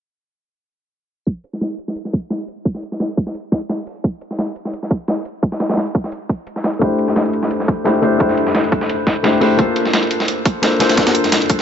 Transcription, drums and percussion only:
1.27 kick loud
1.27 closed hi-hat medium
1.44 closed hi-hat medium
1.53 snare soft
1.61 snare loud
1.61 closed hi-hat medium
1.71 closed hi-hat soft
1.79 closed hi-hat medium
1.88 snare medium
1.96 closed hi-hat medium
2.05 snare soft
2.13 kick loud
2.13 closed hi-hat medium
2.30 snare loud
2.30 closed hi-hat medium
2.48 closed hi-hat medium
2.65 kick loud
2.65 closed hi-hat medium
2.75 snare soft
2.83 closed hi-hat medium
2.92 snare soft
3.00 snare loud
3.00 closed hi-hat medium
3.09 closed hi-hat soft
3.17 kick loud
3.17 closed hi-hat medium
3.27 snare soft
3.35 closed hi-hat medium
3.52 kick medium
3.52 snare loud
3.52 closed hi-hat medium
3.69 snare loud
3.69 closed hi-hat medium
3.87 closed hi-hat medium
3.87 open hi-hat medium
4.04 kick loud
4.04 closed hi-hat medium
4.21 closed hi-hat medium
4.31 snare soft
4.39 snare loud
4.39 closed hi-hat medium
4.48 closed hi-hat soft
4.56 closed hi-hat medium
4.65 snare medium
4.73 closed hi-hat medium
4.83 snare soft
4.91 kick loud
4.91 closed hi-hat medium
5.08 snare loud
5.08 closed hi-hat medium
5.25 closed hi-hat medium
5.43 kick loud
5.43 closed hi-hat medium
5.52 snare soft
5.60 snare loud
5.60 closed hi-hat medium
5.69 snare medium
5.69 closed hi-hat soft
5.69 closed hi-hat medium
5.73 snare medium
5.73 closed hi-hat medium
5.77 snare loud
5.77 closed hi-hat medium
5.87 closed hi-hat soft
5.95 kick loud
5.95 closed hi-hat medium
6.04 snare soft
6.12 closed hi-hat medium
6.29 kick medium
6.29 closed hi-hat medium
6.47 closed hi-hat medium
6.56 snare soft
6.64 snare loud
6.64 closed hi-hat medium
6.73 closed hi-hat soft
6.81 kick loud
6.81 closed hi-hat medium
6.99 closed hi-hat medium
7.08 snare soft
7.16 snare loud
7.16 closed hi-hat medium
7.25 closed hi-hat soft
7.33 closed hi-hat medium
7.43 snare medium
7.51 closed hi-hat medium
7.60 snare soft
7.68 kick loud
7.68 closed hi-hat medium
7.85 snare loud
7.85 closed hi-hat medium
8.03 closed hi-hat medium
8.20 kick loud
8.20 closed hi-hat medium
8.29 snare soft
8.37 closed hi-hat medium
8.47 snare soft
8.55 snare loud
8.55 closed hi-hat medium
8.64 closed hi-hat soft
8.72 kick medium
8.72 closed hi-hat medium
8.81 snare soft
8.89 closed hi-hat medium
9.07 kick medium
9.07 snare loud
9.07 closed hi-hat medium
9.24 snare loud
9.24 closed hi-hat medium
9.41 closed hi-hat medium
9.41 open hi-hat medium
9.59 kick loud
9.59 closed hi-hat medium
9.76 closed hi-hat medium
9.85 snare soft
9.93 snare loud
9.93 closed hi-hat medium
10.03 closed hi-hat soft
10.11 closed hi-hat medium
10.20 snare medium
10.28 closed hi-hat medium
10.45 kick loud
10.45 closed hi-hat medium
10.63 snare loud
10.63 closed hi-hat medium
10.80 snare loud
10.80 closed hi-hat medium
10.89 snare loud
10.89 closed hi-hat medium
10.97 kick loud
10.97 snare loud
10.97 closed hi-hat medium
11.07 snare loud
11.07 closed hi-hat medium
11.15 closed hi-hat medium
11.24 snare soft
11.24 closed hi-hat soft
11.32 snare loud
11.32 closed hi-hat medium
11.42 closed hi-hat soft
11.50 kick loud
11.50 closed hi-hat medium

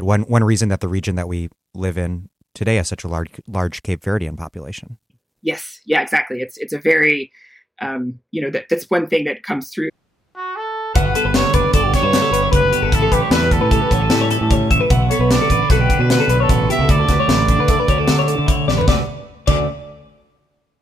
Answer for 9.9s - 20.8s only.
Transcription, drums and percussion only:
10.95 kick loud
10.95 closed hi-hat medium
11.15 closed hi-hat medium
11.34 snare medium
11.34 closed hi-hat medium
11.54 kick medium
11.54 closed hi-hat medium
11.73 kick medium
11.73 closed hi-hat medium
11.94 kick medium
11.94 snare soft
11.94 closed hi-hat medium
12.13 snare medium
12.13 closed hi-hat medium
12.34 closed hi-hat medium
12.53 kick medium
12.53 closed hi-hat medium
12.73 closed hi-hat medium
12.92 kick medium
12.92 closed hi-hat medium
13.12 kick medium
13.12 closed hi-hat medium
13.31 snare medium
13.31 closed hi-hat medium
13.51 kick medium
13.51 closed hi-hat soft
13.71 kick medium
13.71 closed hi-hat medium
13.91 kick medium
13.91 closed hi-hat soft
14.10 snare medium
14.10 closed hi-hat medium
14.31 closed hi-hat medium
14.51 kick medium
14.51 closed hi-hat medium
14.71 kick medium
14.71 closed hi-hat medium
14.90 kick loud
14.90 closed hi-hat medium
15.11 closed hi-hat medium
15.31 snare medium
15.31 closed hi-hat medium
15.50 kick medium
15.50 closed hi-hat soft
15.70 kick medium
15.70 snare soft
15.70 closed hi-hat medium
15.90 kick medium
15.90 closed hi-hat medium
16.10 snare medium
16.10 closed hi-hat medium
16.29 closed hi-hat medium
16.49 kick medium
16.49 closed hi-hat medium
16.70 closed hi-hat medium
16.89 kick medium
16.89 closed hi-hat medium
17.09 kick medium
17.09 snare soft
17.09 closed hi-hat medium
17.29 snare medium
17.29 closed hi-hat medium
17.48 kick medium
17.48 closed hi-hat soft
17.68 kick medium
17.68 closed hi-hat medium
17.88 kick medium
17.88 closed hi-hat soft
18.08 snare medium
18.08 closed hi-hat medium
18.28 closed hi-hat medium
18.48 kick medium
18.48 closed hi-hat medium
18.69 snare medium
18.81 floor tom medium
18.88 kick medium
18.88 snare medium
19.47 kick medium
19.47 crash medium

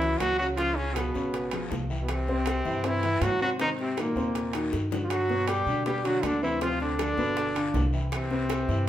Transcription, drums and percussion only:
0.02 high bongo soft
0.02 high timbale medium
0.20 high bongo soft
0.20 low bongo medium
0.20 high timbale medium
0.20 low timbale medium
0.20 short guiro medium
0.20 claves medium
0.39 short guiro medium
0.57 high bongo medium
0.57 high timbale medium
0.57 long guiro medium
0.77 high bongo soft
0.95 high bongo medium
0.95 high timbale loud
0.95 short guiro medium
0.95 claves medium
1.14 high bongo soft
1.14 short guiro medium
1.33 high bongo medium
1.33 high timbale medium
1.33 long guiro medium
1.51 high bongo soft
1.51 high timbale loud
1.51 claves soft
1.71 high bongo soft
1.71 low bongo medium
1.71 low timbale medium
1.71 short guiro medium
1.90 short guiro medium
2.09 high bongo medium
2.09 high timbale loud
2.09 long guiro medium
2.09 claves medium
2.28 high bongo soft
2.46 high bongo medium
2.46 high timbale loud
2.46 short guiro medium
2.46 claves medium
2.65 high bongo soft
2.65 short guiro medium
2.84 high bongo medium
2.84 high timbale medium
2.84 long guiro medium
3.03 high bongo soft
3.03 high timbale medium
3.22 high bongo soft
3.22 low bongo medium
3.22 high timbale medium
3.22 low timbale medium
3.22 short guiro medium
3.22 claves medium
3.40 short guiro medium
3.59 high bongo medium
3.59 high timbale medium
3.59 long guiro medium
3.79 high bongo soft
3.97 high bongo medium
3.97 high timbale medium
3.97 short guiro medium
3.97 claves medium
4.16 high bongo soft
4.16 short guiro medium
4.35 high bongo medium
4.35 high timbale medium
4.35 long guiro medium
4.53 high bongo medium
4.53 high timbale medium
4.53 claves soft
4.72 high bongo medium
4.72 short guiro medium
4.91 low bongo loud
4.91 short guiro medium
5.10 high bongo medium
5.10 high timbale loud
5.10 long guiro medium
5.10 claves medium
5.29 high bongo soft
5.48 high bongo medium
5.48 high timbale loud
5.48 short guiro medium
5.48 claves medium
5.67 high bongo soft
5.67 short guiro medium
5.86 high bongo medium
5.86 high timbale medium
5.86 long guiro medium
6.05 high bongo soft
6.05 high timbale medium
6.23 high bongo soft
6.23 low bongo medium
6.23 high timbale medium
6.23 low timbale medium
6.23 short guiro medium
6.23 claves medium
6.43 short guiro medium
6.61 high bongo medium
6.61 high timbale medium
6.61 long guiro medium
6.80 high bongo soft
6.99 high bongo medium
6.99 high timbale loud
6.99 short guiro medium
6.99 claves medium
7.18 high bongo soft
7.18 short guiro medium
7.37 high bongo medium
7.37 high timbale medium
7.37 long guiro medium
7.56 high bongo soft
7.56 high timbale medium
7.56 claves medium
7.74 high bongo soft
7.74 low bongo medium
7.74 low timbale medium
7.74 short guiro medium
7.93 short guiro medium
8.12 high bongo medium
8.12 high timbale loud
8.12 long guiro medium
8.12 claves medium
8.31 high bongo soft
8.49 high bongo medium
8.49 high timbale medium
8.49 short guiro medium
8.49 claves medium
8.69 high bongo soft
8.69 short guiro medium

